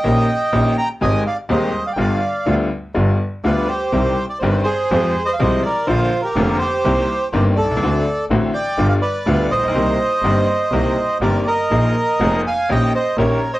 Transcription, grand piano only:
X:1
M:4/4
L:1/16
Q:1/4=124
K:Cm
V:1 name="Grand piano" clef=bass
[B,,,B,,E,B,_DG]2 z2 [B,,,B,,E,B,DG]2 z2 [A,,,A,,E,A,CG]2 z2 [E,,,E,,E,A,CG]2 z2 | [G,,,G,,D,G,=B,F]2 z2 [D,,D,G,B,F]2 z2 [G,,,G,,D,G,B,F]2 z2 [D,,D,G,B,F]2 z2 | [C,,C,E,G,CG]2 z2 [G,,,G,,E,G,CG]2 z2 [F,,F,A,CG]2 z2 [C,,C,F,A,CG]2 z2 | [B,,,B,,D,F,B,F]2 z2 [F,,,F,,D,F,B,F]2 z2 [C,,C,E,B,CG]2 z2 [G,,,G,,E,B,CG]2 z/2 =B,,,/2 C,,/2 _D,,/2 |
[D,,D,=A,C^F]2 z2 [=A,,,=A,,D,A,CF]2 z2 [G,,,G,,D,G,=B,=F]2 z2 [D,,D,G,B,F]2 z/2 A,,,/2 _B,,,/2 =B,,,/2 | [C,,C,E,B,CG]2 z2 [G,,,G,,E,B,CG]2 z2 [C,,C,E,B,CG]2 z2 [G,,,G,,E,B,CG]2 z2 | [B,,,B,,F,B,EA]2 z2 [F,,,F,,F,B,EA]2 z2 [B,,,B,,E,B,_DG]2 z2 [B,,,B,,E,B,DG]2 z2 |]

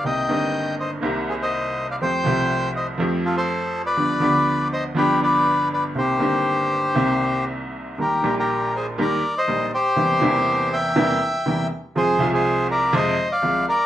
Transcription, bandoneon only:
X:1
M:4/4
L:1/16
Q:1/4=121
K:Cm
V:1 name="Bandoneon"
[eg]6 [ce]2 z2 [Ac] [ce]4 [df] | [cg]6 [ce]2 z2 [F=A] [Ac]4 [=Bd]- | [=Bd]6 [ce]2 [GB]2 [Bd]4 [Bd]2 | [Gc]12 z4 |
[K:Eb] [GB]3 [GB]3 [Ac]2 [Bd]3 [ce]3 [Gc]2- | [Gc]6 [=eg]8 z2 | [Ac]3 [Ac]3 [Bd]2 [ce]3 [df]3 [Bd]2 |]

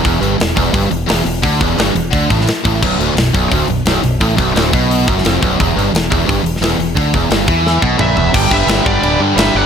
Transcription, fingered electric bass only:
X:1
M:4/4
L:1/8
Q:1/4=174
K:Edor
V:1 name="Fingered electric bass" clef=bass
E,,, G,,, E,,, E,,, G,,, E,,, E,,, E,,, | D,, E,,, G,,, E,,, D,, A,,, z A,,, | B,,,, D,,, B,,,, B,,,, D,,, B,,,, B,,,, B,,,, | A,,, B,,,, D,,, B,,,2 F,,, ^E,,, B,,,, |
E,,, G,,, E,,, E,,, G,,, E,,, E,,, E,,, | D,, E,,, G,,, E,,2 B,,, ^A,,, E,,, | G,,, G,,, G,,, G,,, D,,, G,, G,,, G,,, |]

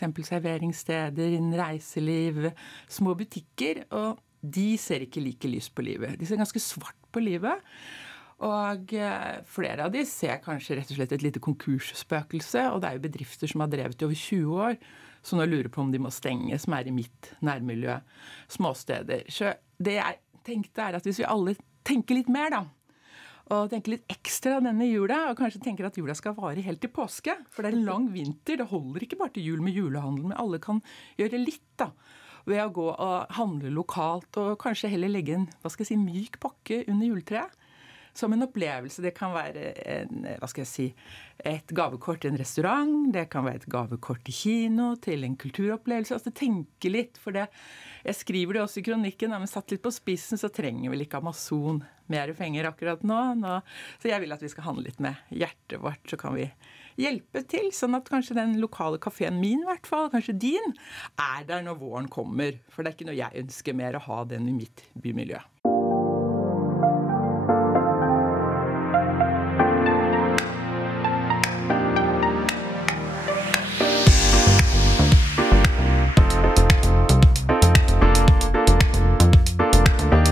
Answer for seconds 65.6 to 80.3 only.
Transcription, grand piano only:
X:1
M:4/4
L:1/8
Q:1/4=114
K:Gm
V:1 name="Grand piano"
[B,DFG]3 z4 [B,DFA] | [CEFA]3 z4 [F,A,B,DF]- | [F,A,B,DF]2 z4 z [B,DEG]- | [B,DEG]2 z4 z [B,DEG] |
[B,DFG] [B,DFG]3 z [B,DFG]2 z | [CEFA] [CEFA]3 z [CEFA]2 [B,DFA]- | [B,DFA] [B,DFA]3 z [B,DFA]2 [B,DEG] |]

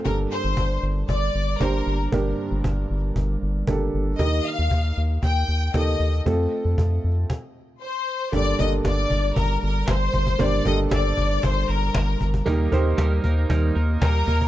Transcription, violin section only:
X:1
M:4/4
L:1/16
Q:1/4=116
K:Gm
V:1 name="Violin section"
B2 c4 z2 d4 B3 z | z16 | e2 f4 z2 g4 e3 z | z12 c4 |
d2 e2 d4 B2 B2 c4 | d2 e2 d4 c2 B4 z2 | z12 B4 |]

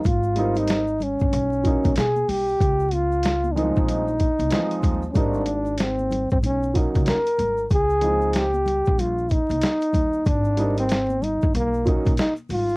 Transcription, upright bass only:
X:1
M:4/4
L:1/16
Q:"Swing 16ths" 1/4=94
K:Dblyd
V:1 name="Upright bass" clef=bass
A,,,6- A,,, G,,, _C,,3 C,, _C,2 C,,2 | D,,6- D,, B,,,4 C,, z2 E,,2 | A,,,6- A,,, G,,, _C,,3 D,, z2 A,,,2 | D,,6- D,, B,,,4 C,, z2 E,,2 |
A,,,6- A,,, G,,, _C,,3 C,, z2 A,,,2 |]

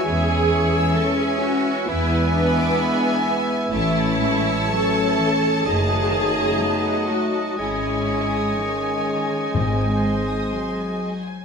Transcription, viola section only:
X:1
M:4/4
L:1/16
Q:1/4=62
K:G#phr
V:1 name="Viola section"
G4 A G F2 E2 =D4 z2 | E4 A4 G6 F2 | E4 D8- D2 z2 |]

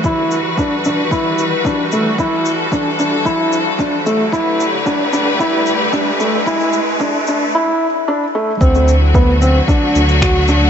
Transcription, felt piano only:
X:1
M:4/4
L:1/8
Q:1/4=112
K:Em
V:1 name="Felt piano"
E2 D D E2 D A, | E2 D D E2 D A, | E2 D D E2 D A, | E2 D D E2 D A, |
C2 B, C D2 F D |]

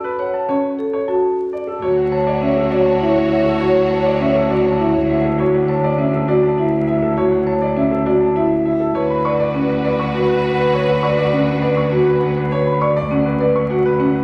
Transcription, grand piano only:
X:1
M:3/4
L:1/16
Q:1/4=101
K:D
V:1 name="Grand piano"
B f a c z2 c a z2 d A | c f a d e A d a e z e A | c f a d e A d a e z e A | c f a d e A d a e z e A |
c f a d e A d a e z e A | c b c' d f B d c' f B f B | c b c' d f B d c' f B f B | c b c' d f B d c' f B f B |]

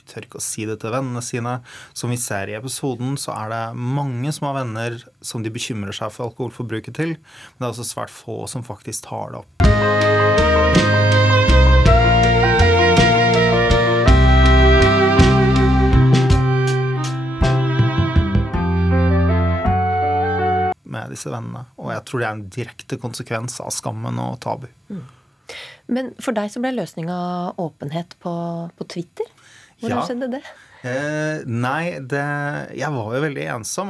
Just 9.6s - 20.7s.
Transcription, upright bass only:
X:1
M:6/8
L:1/16
Q:3/8=54
K:Cmix
V:1 name="Upright bass" clef=bass
_A,,4 _E,,2 A,,4 C,,2 | B,,,4 F,,2 B,,,4 B,,2 | C,,4 G,,2 C,,4 C,2 | C,6 C,4 G,, z |
F,,6 ^F,,6 |]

